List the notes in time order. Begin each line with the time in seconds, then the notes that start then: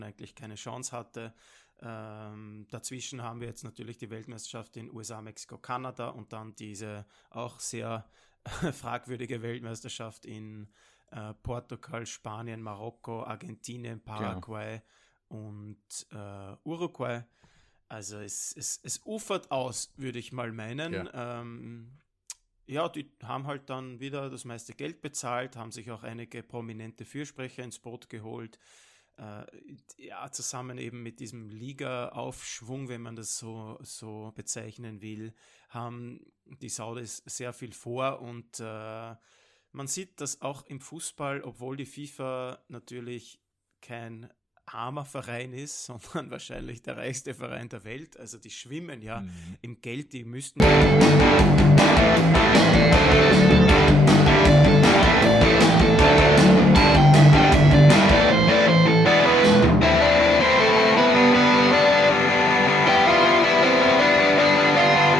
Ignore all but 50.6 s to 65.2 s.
Already playing: A4
50.62 G1 G2 D3 G3, kick, crash
50.81 G1 G2 D3, kick
51.00 G1 G2 D3, snare, crash
51.19 G1 G2 D3 G3, kick
51.39 G1 G2 D3, kick, crash
51.58 G1 G2 D3, kick
51.77 G#1 G2 D3 G3, snare, crash
51.96 A1 A2 E3 A3, kick
52.15 A1 A2 E3, crash
52.34 A1 A2 E3 A3, kick
52.53 A1 A2 E3 C5 E5, snare, crash
52.73 A1 A2 E3 A4 D5, kick
52.91 D2 D3 F#3 A3 D4 A4, kick, crash
52.95 C5
53.10 D2 D3 F#3 A3 D4 A4, kick
53.30 D2 D3 F#3 A3, snare
53.49 D2 D3 F#3 A3, floor tom
53.67 G1 G2 D3 G3, kick, crash
53.87 G1 G2 D3, kick
54.07 G1 G2 D3, snare, crash
54.26 G1 G2 D3 G3 E5, kick
54.45 G1 G2 D3 D5, kick, crash
54.64 G1 G2 D3 A4, kick
54.82 G1 G2 D3 G3, snare, crash
54.87 G4
55.01 A1 A2 E3 A3, kick
55.07 E5
55.22 A1 A2 E3 D5, crash
55.41 A1 A2 E3 A3 A4, kick
55.60 A1 A2 E3 G4, snare, crash
55.80 A1 A2 E3 A4, kick
55.98 D2 D3 F#3 A3 D4, kick, crash
56.18 D2 D3 F#3 A3 D4, kick
56.37 D2 D3 F#3 A3, snare, crash
56.57 D2 D3 F#3 A3
56.75 G1 G2 D3 G3 A5, kick, crash
56.95 G1 G2 D3 G5, kick
57.13 G1 G2 D3 E5, snare, crash
57.32 G1 G2 D3 G3 G5, kick
57.52 G1 G2 D3 E5, kick, crash
57.70 G1 G2 D3 D5, kick
57.89 G1 G2 D3 G3, snare, crash
57.93 E5
58.09 A1 A2 E3 A3 D5, kick
58.28 A2 E3 C5
58.47 A2 E3 A3 D5
58.66 A2 E3 C5
58.85 A2 E3 A4
59.05 E2 B2 E3 G#3 B3 D5
59.24 E2 B2 E3 G#3 B3 B4
59.43 E2 B2 E3 G#3, snare
59.62 E2 B2 E3 G#3, floor tom
59.81 A2 E3 A3 C4 E4 E5
60.00 A2 E3 A3 C4 D4 E4 D5
60.19 A2 E3 A3 C4 E4
60.38 A2 E3 A3 C4 E4 C5
60.57 A2 E3 A3 C4 E4 A4
60.76 A2 E3 A3 C4 E4
60.94 A2 E3 A3 B3 C4 E4 B4
61.13 G2 D3 G3 B3 D4
61.32 G2 D3 G3 B3 D4 B4
61.52 G2 D3 G3 B3 D4
61.72 G2 D3 G3 B3 D4 D5
61.90 G2 D3 G3 B3 D4
62.09 G2 D3 G3 B3 D4
62.27 G2 D3 G3 B3 D4
62.47 G2 D3 G3 B3 D4
62.67 G2 D3 G3 B3 D4
62.85 E3 G3 B3 E4 G4 G5
63.04 E3 G3 B3 E4 F4 F5
63.23 E3 G3 B3 E4
63.42 E3 G3 B3 E4 E5
63.62 E3 G3 B3 C4 E4 C5
63.81 E3 G3 B3 E4
63.99 E3 G3 B3 D4 E4 D5
64.18 E3 G3 B3 E4
64.37 G2 D3 G3 B3 D4 D5
64.56 G2 D3 G3 B3 D4
64.75 G2 D3 G3 B3 D4 F4 F5
64.94 G2 D3 G3 B3 D4
65.13 G2 D3 G3 B3 D4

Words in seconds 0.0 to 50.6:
eigentlich keine Chance hatte. Ähm, dazwischen haben wir jetzt natürlich die Weltmeisterschaft in USA, Mexiko, Kanada und dann diese auch sehr fragwürdige Weltmeisterschaft in äh, Portugal, Spanien, Marokko, Argentinien, Paraguay genau. und äh, Uruguay. Also es, es, es ufert aus, würde ich mal meinen. Ja. Ähm, ja, die haben halt dann wieder das meiste Geld bezahlt, haben sich auch einige prominente Fürsprecher ins Boot geholt. Äh, ja, zusammen eben mit diesem Liga-Aufschwung, wenn man das so, so bezeichnen will, haben die Saudis sehr viel vor und äh, man sieht das auch im Fußball, obwohl die FIFA natürlich kein armer Verein ist, sondern wahrscheinlich der reichste Verein der Welt. Also die schwimmen ja mhm. im Geld, die müssten